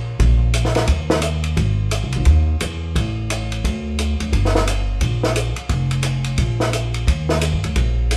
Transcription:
Already playing: A#1
0.20 A#1, kick, ride
0.54 hi-hat pedal, ride
0.65 snare
0.75 snare, ride
0.87 D#2, kick, ride
1.10 snare
1.22 hi-hat pedal, ride
1.44 ride
1.57 G#1, kick, ride
1.91 hi-hat pedal, ride
2.04 C2
2.12 G1, ride
2.25 D#2, kick, ride
2.60 E2, hi-hat pedal, ride
2.95 A1, kick, ride
3.30 hi-hat pedal, ride
3.52 ride
3.64 D2, kick, ride
3.99 hi-hat pedal, ride
4.20 D2, ride
4.33 G1, kick, ride
4.45 snare
4.55 snare
4.67 hi-hat pedal, ride
5.01 A#1, kick, ride
5.23 snare
5.36 hi-hat pedal, ride
5.56 muted upright bass stroke, ride
5.69 F1, kick, ride
5.91 ride
6.03 hi-hat pedal, ride
6.24 ride
6.38 A#1, kick, ride
6.60 snare
6.73 hi-hat pedal, ride
6.94 ride
7.07 D#2, kick, ride
7.29 snare
7.41 hi-hat pedal, ride
7.53 G2
7.64 D2, ride
7.76 A#1, kick, ride
8.11 hi-hat pedal, ride

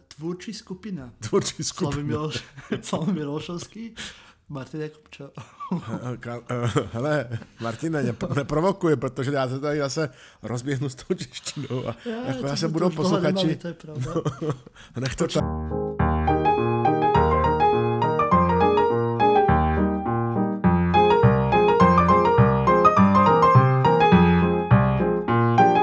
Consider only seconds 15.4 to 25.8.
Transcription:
15.40 D#2
15.70 D#3 G#3 C4
15.99 D#2
16.27 D#3 A#3 D#4 G4 G5
16.45 G#4 G#5
16.58 A#2
16.85 D#3 A#3 D#4 G4 G5
17.02 G#4 G#5
17.14 D#2 A#4 A#5
17.31 C5 C6
17.44 D#3 A#3 D#4 A#4 A#5
17.60 G#4 G#5
17.73 A#2
18.02 D#3 A#3 D#4 A#4 A#5
18.19 D5 D6
18.31 F2 C5 C6
18.49 A#4 A#5
18.60 G#3 A#3 D4 G#4 G#5
18.77 A#4 A#5
18.90 A#2
19.20 G#3 A#3 D4 G#4 G#5
19.36 G4 G5
19.48 D#2
19.77 G3 A#3 D#4
20.06 A#2
20.35 G3 A#3 D#4
20.64 F2
20.94 F3 G#3 C4 G#4 G#5
21.10 A#4 A#5
21.23 C2
21.52 F3 G#3 C4 G#4 G#5
21.68 A#4 A#5
21.80 F2 C5 C6
21.98 D5 D6
22.08 F3 G#3 C4 C5 C6
22.25 A#4 A#5
22.38 C2
22.67 F3 G#3 C4 C5 C6
22.85 D#5 D#6
22.97 G2 D5 D6
23.15 C5 C6
23.26 E3 A#3 C4 A#4 A#5
23.42 C5 C6
23.55 C3
23.85 E3 A#3 C4 A#4 A#5
24.00 G#4 G#5
24.12 F2
24.41 F3 G#3 C4
24.71 C2
24.99 F3 G#3 C4
25.28 A#2
25.58 F3 A#3 D4 G4 G5
25.75 G#4 G#5

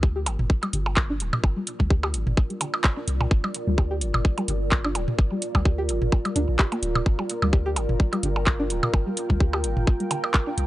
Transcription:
Already playing: D2 F4 A#4 C5
0.03 G4, kick
0.16 G4
0.26 G1 D5, closed hi-hat, percussion blips
0.39 G1, mid tom
0.50 kick
0.63 G3, closed hi-hat, percussion blips
0.73 G1 D3, closed hi-hat
0.86 percussion blips
0.97 kick, clap
1.10 D4
1.20 D1, closed hi-hat
1.33 mid tom, percussion blips
1.44 G1, kick, percussion blips
1.56 G3
1.67 closed hi-hat
1.80 D2 G3, kick
1.90 G4, kick
2.03 G4, percussion blips
2.14 G1, closed hi-hat
2.27 G1, mid tom
2.37 kick
2.50 G3, closed hi-hat
2.61 D3, closed hi-hat, percussion blips
2.74 percussion blips
2.84 kick, clap
2.97 D4
3.08 C2, closed hi-hat
3.21 mid tom, percussion blips
3.31 G1, kick
3.44 G3, percussion blips
3.54 closed hi-hat
3.67 D2 G3
3.78 G4, kick, percussion blips
3.91 G4
4.01 G1, closed hi-hat
4.14 G1, mid tom, percussion blips
4.25 kick
4.38 G3, closed hi-hat, percussion blips
4.48 G1 D3, closed hi-hat
4.72 kick, clap
4.84 D4, percussion blips
4.95 D1, closed hi-hat, percussion blips
5.08 mid tom
5.19 G1, kick
5.31 G3
5.42 closed hi-hat
5.55 D2 G3, kick, percussion blips
5.65 G4, kick
5.78 G4
5.89 G1, closed hi-hat
6.02 G1, mid tom
6.12 kick, percussion blips
6.25 G3, closed hi-hat, percussion blips
6.36 D2 D4, closed hi-hat
6.49 A#1
6.59 G4, kick, clap
6.72 A#3, closed hi-hat, percussion blips
6.83 D1, closed hi-hat
6.95 mid tom, percussion blips
7.06 G1, kick
7.19 G3, percussion blips
7.29 closed hi-hat
7.42 D2 G3, percussion blips
7.53 G4, kick
7.66 G4
7.76 G1 G5, closed hi-hat, percussion blips
7.89 G1, mid tom
8.00 kick
8.13 G3, closed hi-hat, percussion blips
8.23 G1 D3, closed hi-hat
8.36 percussion blips
8.47 kick, clap
8.60 D4
8.70 D1, closed hi-hat
8.83 mid tom, percussion blips
8.94 G1, kick, percussion blips
9.06 G3
9.17 closed hi-hat
9.30 D2 G3, kick
9.40 G4, kick
9.53 G4, percussion blips
9.64 G1, closed hi-hat
9.77 G1, mid tom
9.87 kick
10.00 G3, closed hi-hat
10.11 D3, closed hi-hat, percussion blips
10.24 percussion blips
10.34 kick, clap
10.47 D4
10.58 C2, closed hi-hat

